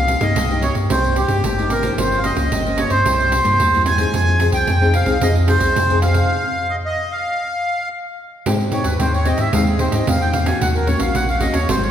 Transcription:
Already playing: C2 C3 A#3 D#4 G4 F5
0.08 pandeiro
0.21 G2 A#3 D#4 G4 D#5, pandeiro
0.36 C2 G2, pandeiro
0.51 A#3 D#4 G4, pandeiro
0.62 C#5, pandeiro
0.75 G2, pandeiro
0.90 C2 C3 A#3 D#4 G4 C5, pandeiro
1.04 pandeiro
1.16 G4, pandeiro
1.28 G2 A#3 D#4 G4, pandeiro
1.44 G#1 G2, pandeiro
1.59 A#3 D#4 G4, pandeiro
1.70 A#4, pandeiro
1.83 F3 A#3 C#4, pandeiro
1.98 G1 G2 C5, pandeiro
2.12 pandeiro
2.18 F5
2.24 F3 A#3 C#4 D#5, pandeiro
2.37 C#2, pandeiro
2.52 G1 G2, pandeiro
2.66 F3 A#3 C#4, pandeiro
2.78 C#5, pandeiro
2.90 G2 C5, pandeiro
3.06 C2 C3 G3 A#3 E4, pandeiro
3.20 pandeiro
3.32 pandeiro
3.44 G2 G3 A#3 E4, pandeiro
3.59 E2 G2, pandeiro
3.73 G3 A#3 E4, pandeiro
3.86 G#5, pandeiro
3.98 C4 D#4 G#4, pandeiro
4.14 F2 F3, pandeiro
4.28 pandeiro
4.39 C4 D#4 G#4, pandeiro
4.52 C2 G5, pandeiro
4.67 F2 C3, pandeiro
4.81 C4 D#4 G#4, pandeiro
4.94 F5, pandeiro
5.06 C2 C4 D#4 G#4, pandeiro
5.21 F2 F3 C4 D#4 G#4 D#5, pandeiro
5.36 pandeiro
5.47 C4 D#4 G#4 C5, pandeiro
5.60 C2, pandeiro
5.76 F2 C3, pandeiro
5.90 C4 D#4 G#4, pandeiro
6.02 F5, pandeiro
6.14 pandeiro
6.70 D#5
6.85 D#5
7.12 F5
8.46 G#2 G#3 C4 D#4 G4, pandeiro
8.60 pandeiro
8.72 C4 D#4 G4 C#5, pandeiro
8.84 D#2 B4, pandeiro
8.99 D#2 D#3 C4 D#4 G4 C5, pandeiro
9.14 C#5, pandeiro
9.25 C4 D#4 G4 D#5, pandeiro
9.38 G#2 E5, pandeiro
9.53 D#2 G#3 C4 D#4 G4 F5, pandeiro
9.67 G#4, pandeiro
9.79 C4 D#4 G4 C5, pandeiro
9.92 G#2 C4 D#4 G4 D#5, pandeiro
10.07 E2 D#3 F5, pandeiro
10.21 G5, pandeiro
10.33 F5, pandeiro
10.46 A#3 C#4 F#4 G#5, pandeiro
10.61 D#2 D#3 F#5, pandeiro
10.75 A#4, pandeiro
10.87 A#3 C#4 F#4 C#5, pandeiro
11.00 A#1 F5, pandeiro
11.15 A#1 A#2 F#5, pandeiro
11.29 F5, pandeiro
11.41 A#3 C#4 F#4 D#5, pandeiro
11.54 D#2 C#5, pandeiro
11.69 G#1 G#2 F#3 C4 D#4 C5, pandeiro
11.83 C#5, pandeiro

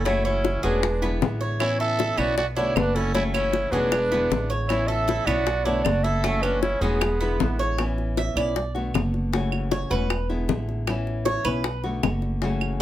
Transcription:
Already playing: F#1
0.05 C#3 E3 A3 C#4 E4 F#4 C#5, high bongo
0.25 C#4 E4 C#5, high bongo
0.45 high bongo
0.63 E1 E3 G#3 A3 C#4 D4 F#4 B4
0.83 muted nylon-string guitar stroke, high bongo
1.02 D3 G#3 B3 E4, high bongo
1.21 A1 D3 G#3 B3 E4, high bongo, low bongo
1.41 C#5, high bongo
1.60 E3 B3 C#4 E4 C#5, high bongo, claves
1.80 A4 E5, high bongo
1.99 E4, high bongo
2.18 B1 B3 C#4 E4 F#4 D5, claves
2.37 F#4 D5, muted nylon-string guitar stroke, high bongo
2.56 D3 A3 B3 D4 E4 F#4 C#5, high bongo
2.75 F#1 D3 A3 B3 D4 F#4 B4, high bongo, low bongo, claves
2.95 C#4 E4 A4, high bongo
3.14 C#3 E3 A3 C#4 E4 F#4 C#5, high bongo
3.34 C#4 E4 C#5, high bongo, claves
3.53 high bongo
3.71 E1 E3 G#3 A3 C#4 D4 F#4 B4
3.92 muted nylon-string guitar stroke, high bongo, claves
4.12 D3 G#3 B3 E4, high bongo
4.30 A1 D3 G#3 B3 E4, high bongo, low bongo
4.50 C#5, high bongo
4.67 E3 B3 C#4 E4 C#5, high bongo, claves
4.87 A4 E5, high bongo
5.08 E4, high bongo
5.25 B1 B3 C#4 E4 F#4 D5, claves
5.47 muted nylon-string guitar stroke, high bongo
5.64 D3 A3 B3 D4 E4 F#4 C#5, high bongo
5.84 F#1 D3 A3 B3 F#4 D5, high bongo, low bongo, claves
6.03 E4 A4 E5, high bongo
6.24 C#3 E3 A3 C#4 F#4, high bongo
6.42 C#4 D4 B4, high bongo, claves
6.62 E4 C#5, high bongo
6.80 E1 E3 G#3 A3 B3 C#4 F#4 G#4
7.01 muted nylon-string guitar stroke, high bongo, claves
7.20 D3 G#3 B3 E4, high bongo
7.39 A1 D3 G#3 B3 E4, high bongo, low bongo
7.59 C#5, high bongo
7.78 E3 B3 C#4 E4, high bongo, claves
7.98 high bongo
8.17 E5, high bongo
8.35 B1 B3 C#4 E4 D5, claves
8.56 muted nylon-string guitar stroke, high bongo
8.75 D3 A3 B3 F#4, high bongo
8.94 F#1 D3 A3 B3 F#4, high bongo, low bongo, claves
9.14 high bongo
9.32 C#3 E3 A3 C#4 F#4, high bongo
9.52 high bongo, claves
9.71 C#5, high bongo
9.90 E1 E3 A3 C#4 F#4 B4
10.10 muted nylon-string guitar stroke, high bongo, claves
10.29 D3 G#3 B3 E4, high bongo
10.48 A1 D3 G#3 B3 E4, high bongo, low bongo
10.69 high bongo
10.87 E3 B3 C#4 E4, high bongo, claves
11.07 high bongo
11.25 C#5, high bongo
11.45 B1 B3 C#4 E4 B4, claves
11.64 muted nylon-string guitar stroke, high bongo
11.84 D3 A3 B3 F#4, high bongo
12.03 F#1 D3 A3 B3 F#4, high bongo, low bongo, claves
12.22 high bongo
12.42 C#3 E3 A3 C#4 F#4, high bongo
12.61 high bongo, claves

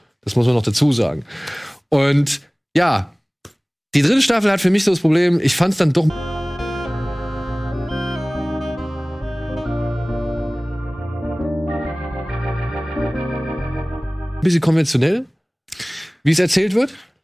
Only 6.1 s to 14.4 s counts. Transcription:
Already playing: F4
6.15 F1 C3 F3 G#3 C4 F4 G#4 C5
6.58 C2 G#3 C4 F4 A#4
6.86 A#1 C4
7.03 G#1
7.47 A#1
7.72 G#3 C4 D4 F4 G4
7.88 C2 C3 G3 C4 D#4 F4 G4 C5
8.16 D#4
8.34 D2 G3 C4 D#4 D5
8.40 D#5
8.60 D#4
8.77 D#2 C4
9.21 G#1 D#4
9.48 G3 C4 D#4 C5
9.57 D#4
9.64 A#1 A#2 D3 F3 A#3 D4 F4 D5
10.08 G1 A#3 D4 F4 D5
10.37 G#1
10.54 A#1
10.98 F2
11.22 D2 A#3 D4 F4 D5
11.39 D#2 D#3 A#3 D4 D#4 G4 C#5
11.45 D5
11.66 F3 G3 D4 A#4
11.85 D2 C5
12.11 C2 C5
12.28 A#1 G4 A#4 D5
12.71 D2
12.96 A#1 A#3 D4 D#4 G4 D5
13.12 C2 C3 D#3 A#3 C4 D#4 G4 C5 D5
13.58 F1
13.85 D#3 A#3 D4
14.02 G1

